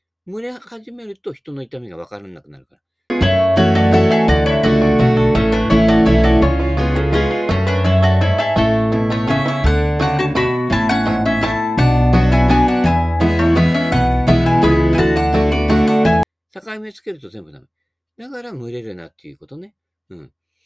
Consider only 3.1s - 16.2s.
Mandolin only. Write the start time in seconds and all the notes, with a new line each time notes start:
3.22 E4
3.57 F#4
3.75 F#4
3.94 A4
4.12 G#4
4.29 F#4
4.46 E4
4.64 F#4
5.35 C#4
5.52 D4
5.71 E4
5.89 F#4
6.06 E4
6.24 F#4
6.42 F4
6.96 C#4
7.14 C#4
7.51 C#4
7.68 D4
7.86 E4
8.04 F#4
8.22 E4
8.40 G#4
8.58 A4
9.12 C#5
9.30 E5
9.48 E5
9.66 F#5
10.02 F#5
10.20 A5
10.36 B5
10.72 A5
10.89 F#5
11.26 E5
11.44 A5
11.78 F#5
12.33 G#5
12.51 G#5
12.68 F#5
12.85 G#5
13.21 E5
13.39 C#5
13.57 E5
13.75 E5
13.92 F#5
14.28 E5
14.46 G#5
14.64 B5
14.95 G#5
14.99 A5
15.17 F#5
15.52 D5
15.69 F#5
15.87 F#5
16.05 G#5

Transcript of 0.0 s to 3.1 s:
群れ始めると人の痛みがわからなくなるか